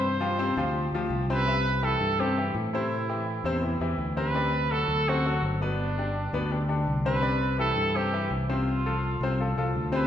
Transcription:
<<
  \new Staff \with { instrumentName = "Trumpet" } { \time 4/4 \key c \major \tempo 4 = 166 c''2. r8 b'8~ | b'4 a'4 g'4 r8 e'8~ | e'2~ e'8 r4 b'8~ | b'4 a'4 fis'4 r8 d'8~ |
d'2~ d'8 r4 b'8~ | b'4 a'4 g'4 r8 f'8~ | f'2~ f'8 r4 b'8 | }
  \new Staff \with { instrumentName = "Grand piano" } { \time 4/4 \key c \major <c c' c''>8 <f f' g'>8 <c c' c''>8 <f f' g'>4 <f f' g'>4 <c c' c''>8 | <c c' e''>4 <e e' g'>4 <c c' c''>8 <e e' g'>4 <c c' c''>8~ | <c c' c''>8 <e e' g'>4 <c c' c''>8 <e e' g'>8 <e e' g'>4 <c c' c''>8 | <c c' d''>4 <fis fis' a'>4 <c c' c''>8 <fis fis' a'>4 <b, b b'>8~ |
<b, b b'>8 <d d' g'>4 <b, b b'>8 <d d' g'>8 <d d' g'>4 <c c' c''>8 | <c c' d''>4 <e e' g'>4 <c c' c''>8 <e e' g'>4 <c c' c''>8~ | <c c' c''>8 <f f' a'>4 <c c' c''>8 <f f' a'>8 <f f' a'>4 <c c' c''>8 | }
  \new Staff \with { instrumentName = "Fingered electric bass" } { \clef bass \time 4/4 \key c \major g,4. d,4 d,8 c,4~ | c,4. g,4. a,4~ | a,4. e,4 e,8 d,4~ | d,4. d,4. g,,4~ |
g,,4. d,4. c,4~ | c,4. g,4. c,4~ | c,4. c,4 c,8 d,4 | }
>>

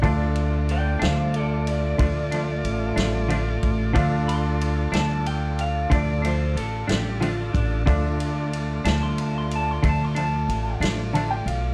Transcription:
<<
  \new Staff \with { instrumentName = "Clean electric guitar" } { \time 12/8 \key d \minor \tempo 4. = 61 d''8 r8 <d'' g''>8 <c'' f''>8 <a' d''>8 d''2 r4. | r8 c'''4 a''8 g''8 f''8 d''8 c''8 a'8 g'8 f'8 d'8 | d'4 r8 a''16 c'''16 a''16 c'''16 a''16 c'''16 a''16 c'''16 a''4 r4. | }
  \new Staff \with { instrumentName = "Upright piano" } { \time 12/8 \key d \minor << { r1. | r1. | r1 r4 a''16 g''16 f''8 | } \\ { <d' f' a' d''>1. | <d' f' a' f''>1. | <d' f' a' d''>1. | } >> }
  \new Staff \with { instrumentName = "Tonewheel organ" } { \time 12/8 \key d \minor <a f' d''>1. | <f' a' d''>1. | <a f' d''>1. | }
  \new Staff \with { instrumentName = "Clean electric guitar" } { \time 12/8 \key d \minor <d f a d'>8 r4 <f a d'>8 r4 <d f a d'>8 <f a d'>8 r8 <f a d'>8 <d f a d'>8 r8 | <d f a d'>8 r4 <f a d'>8 r4 <d f a d'>8 <f a d'>8 r8 <f a d'>8 <d f a d'>8 r8 | <d f a d'>8 r4 <f a d'>8 r4 <d f a d'>8 <f a d'>8 r8 <f a d'>8 <d f a d'>8 r8 | }
  \new Staff \with { instrumentName = "Upright bass" } { \clef bass \time 12/8 \key d \minor d,4. d,4. d,4 a,,8 a,,4 a,,8 | d,4. d,4. d,4 a,,8 a,,4 a,,8 | d,4. d,4. d,4 a,,8 a,,4 b,,8 | }
  \new DrumStaff \with { instrumentName = "Drums" } \drummode { \time 12/8 <bd cymr>8 cymr8 cymr8 <cymr sn>8 cymr8 cymr8 <bd cymr>8 cymr8 cymr8 <cymr sn>8 cymr8 <bd cymr>8 | <bd cymr>8 cymr8 cymr8 <cymr sn>8 cymr8 cymr8 <bd cymr>8 cymr8 cymr8 <cymr sn>8 cymr8 <bd cymr>8 | <bd cymr>8 cymr8 cymr8 <cymr sn>8 cymr8 cymr8 <bd cymr>8 cymr8 cymr8 <cymr sn>8 cymr8 cymr8 | }
>>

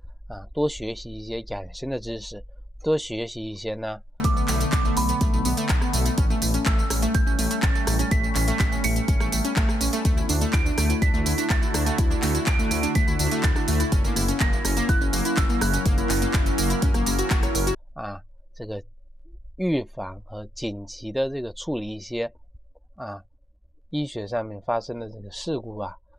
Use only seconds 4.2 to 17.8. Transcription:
<<
  \new Staff \with { instrumentName = "Synth bell" } { \time 4/4 \key d \major \tempo 4 = 124 d'''4 d'''8 b''2 r8 | r4 e'''4 g'''4 a'''4 | b'''4 b'''8 cis''''2 r8 | r4 d''''4 b'''4 a'''4 |
r4 d''''4 b'''4 a'''4 | r4 ais'''4 fis'''4 e'''8 fis'''8~ | fis'''2. r4 | }
  \new Staff \with { instrumentName = "Ambient pad" } { \time 4/4 \key d \major << { <d b>1 | <g cis'>1~ | <g cis'>1 | <d a fis'>1~ |
<d a fis'>1 | <fis cis' ais'>1~ | <fis cis' ais'>1 | } \\ { a1~ | a1 | b1 | e'1~ |
e'1 | e'1~ | e'1 | } >> }
  \new Staff \with { instrumentName = "Synth pluck" } { \time 4/4 \key d \major a16 b16 a16 a16 b16 a16 a16 b16 a16 a16 b16 a16 r16 b16 a16 a16 | cis'16 a16 a16 cis'16 a16 a16 cis'16 a16 a16 cis'16 a16 a16 cis'16 a16 a16 cis'16 | a16 a16 cis'16 a16 r16 cis'16 a16 a16 cis'16 a16 a16 cis'16 a16 a16 cis'16 a16 | a16 e'16 d'16 a16 e'16 d'16 a16 e'16 d'16 a16 e'16 d'16 a16 e'16 d'16 a16 |
e'16 d'16 a16 e'16 d'16 a16 e'16 d'16 a16 e'16 d'16 a16 e'16 d'16 a16 e'16 | cis'16 ais16 e'16 cis'16 ais16 e'16 cis'16 ais16 e'16 cis'16 ais16 e'16 cis'16 ais16 e'16 cis'16 | ais16 e'16 cis'16 ais16 e'16 cis'16 ais16 e'16 cis'16 ais16 ais16 fis'16 fis'16 cis''16 ais'16 fis'16 | }
  \new Staff \with { instrumentName = "Detuned saw bass" } { \clef bass \time 4/4 \key d \major b,,16 r16 b,,16 r16 b,,16 r16 b,,16 r16 b,,16 b,,16 b,,16 r16 b,,16 r16 b,,16 r16 | a,,16 r16 a,,16 r16 a,,16 r16 a,,16 r16 a,,16 a,,16 a,,16 r16 a,,16 r16 a,,16 r16 | a,,16 r16 a,,16 r16 a,,16 r16 a,,16 r16 a,,16 a,,16 a,,16 r16 a,,16 r16 a,,16 r16 | d,16 r16 d,16 r16 d,16 r16 d,16 r16 d,16 d,16 d,16 r16 d,16 r16 d,16 r16 |
d,16 r16 d,16 r16 d,16 r16 d,16 r16 d,16 d,16 d,16 r16 d,16 r16 d,16 r16 | fis,,16 r16 fis,,16 r16 fis,,16 r16 fis,,16 r16 fis,,16 fis,,16 fis,,16 r16 fis,,16 r16 fis,,16 r16 | fis,,16 r16 fis,,16 r16 fis,,16 r16 fis,,16 r16 fis,16 fis,,16 fis,,16 r16 fis,,16 r16 fis,,16 r16 | }
  \new DrumStaff \with { instrumentName = "Drums" } \drummode { \time 4/4 <hh bd tamb>16 tamb16 <hc hho tamb>16 <hh tamb>16 <hc hh bd tamb>16 tamb16 <hho tamb>16 <hh tamb>16 <hh bd tamb>16 tamb16 <hho tamb>16 <hh tamb>16 <hc hh bd tamb>16 <ss tamb>16 <hho tamb>16 <hh tamb>16 | <hh bd tamb>16 tamb16 <hho tamb>16 <hh tamb>16 <hc hh bd tamb>16 tamb16 <hho ss tamb>16 <hh tamb>16 <hh bd tamb>16 tamb16 <hho tamb>16 <hh tamb>16 <hc hh bd tamb>16 tamb16 <hho ss tamb>16 <hh tamb>16 | <hh bd tamb>16 tamb16 <hc hho tamb>16 <hh tamb>16 <hc hh bd tamb>16 tamb16 <hho tamb>16 <hh tamb>16 <hh bd tamb>16 <ss tamb>16 <hho tamb>16 <hh tamb>16 <hc hh bd tamb>16 <ss tamb>16 <hho tamb>16 <hh tamb>16 | <hh bd tamb>16 tamb16 <hho tamb>16 <hh tamb>16 <hc hh bd tamb>16 tamb16 <hho ss tamb>16 <hh tamb>16 <hh bd tamb>16 tamb16 <hho tamb>16 <hh tamb>16 <hc hh bd tamb>16 tamb16 <hho ss tamb>16 <hh tamb>16 |
<hh bd tamb>16 tamb16 <hc hho tamb>16 <hh tamb>16 <hc hh bd tamb>16 tamb16 <hho tamb>16 <hh tamb>16 <hh bd tamb>16 tamb16 <hho tamb>16 <hh tamb>16 <hc hh bd tamb>16 <ss tamb>16 <hho tamb>16 <hh tamb>16 | <hh bd tamb>16 tamb16 <hho tamb>16 <hh tamb>16 <hc hh bd tamb>16 tamb16 <hho ss tamb>16 <hh tamb>16 <hh bd tamb>16 tamb16 <hho tamb>16 <hh tamb>16 <hc hh bd tamb>16 tamb16 <hho ss tamb>16 <hh tamb>16 | <hh bd tamb>16 <hh tamb>16 <hc hho tamb>16 <hh tamb>16 <hc hh bd tamb>16 <hh tamb>16 <hho tamb>16 <hh tamb>16 <hh bd tamb>16 <hh ss tamb>16 <hho tamb>16 <hh tamb>16 <hc hh bd tamb>16 <hh ss tamb>16 <hho tamb>16 <hh tamb>16 | }
>>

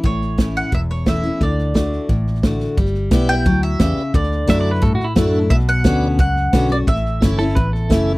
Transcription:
<<
  \new Staff \with { instrumentName = "Mandolin" } { \time 4/4 \key d \major \tempo 4 = 176 cis''4. fis''8 e''8 cis''8 e''4 | d''2.~ d''8 r8 | r4. g''4 e''8 e''4 | d''4 r2. |
e''8 fis''4. fis''4. d''8 | e''2.~ e''8 r8 | }
  \new Staff \with { instrumentName = "Tonewheel organ" } { \time 4/4 \key d \major r1 | r1 | r4 <g' b' d''>8 r4. <g' b' d''>8 r8 | r4 <fis' a' d''>8 r4. <fis' a' e''>8 r8 |
r4 <fis' b' d''>8 r4. <fis' b' d''>8 r8 | r4 <e' a' cis''>8 r4. <e' a' e''>8 r8 | }
  \new Staff \with { instrumentName = "Pedal steel guitar" } { \time 4/4 \key d \major r1 | r1 | r1 | r4 \tuplet 3/2 { e''8 d''8 b'8 a'8 fis'8 e'8 } d'8. r16 |
r1 | r4. a'8 b'8 a'8 r4 | }
  \new Staff \with { instrumentName = "Steel-string acoustic guitar" } { \time 4/4 \key d \major << { r4 <e a cis' e'>4 r4 <e a cis' e'>8 <cis' e'>8 | r4 <d a d' fis'>4 r4 <d a d' fis'>4 | r4 <g b e'>4 r2 | r4 <fis a d' e'>4 r4 <fis a d' e'>4 |
r4 <d b cis' fis'>4 r4 <d b cis' fis'>8 <cis' fis'>8 | r4 <e a cis' e'>8 <cis' e'>8 r4 <e a cis' e'>4 | } \\ { a,2 e,2 | d2 a,2 | g2 fis4 cis4 | d2 a,2 |
b,2 fis,2 | a,2 e,2 | } >> }
  \new Staff \with { instrumentName = "Fingered electric bass" } { \clef bass \time 4/4 \key d \major a,,2 e,,2 | d,2 a,,2 | g,,4 b,,4 d,4 e,8 r8 | d,4 fis,4 g,8 r8 fis,4 |
b,,4 d,4 cis,4 b,,4 | a,,4 g,,4 a,,4 fis,,4 | }
  \new DrumStaff \with { instrumentName = "Drums" } \drummode { \time 4/4 <bd sn>8 sn8 <hhp bd sn>8 sn8 <bd sn>8 sn8 <hhp bd sn>8 sn8 | <bd sn>8 sn8 <hhp bd sn>8 sn8 <bd sn>8 sn16 sn16 <hhp bd sn>8 sn8 | <bd sn>16 sn16 sn8 <hhp bd sn>8 sn16 sn16 <bd sn>8 sn8 <hhp bd sn>8 sn8 | <bd sn>16 sn16 sn8 <hhp bd sn>8 sn16 sn16 <bd sn>8 sn8 <hhp bd sn>8 sn8 |
<bd sn>16 sn16 sn8 <hhp bd sn>8 sn8 <bd sn>8 sn8 <hhp bd sn>8 sn8 | <bd sn>16 sn16 sn8 <hhp bd sn>8 sn16 sn16 <bd sn>8 sn8 <hhp bd sn>8 sn8 | }
>>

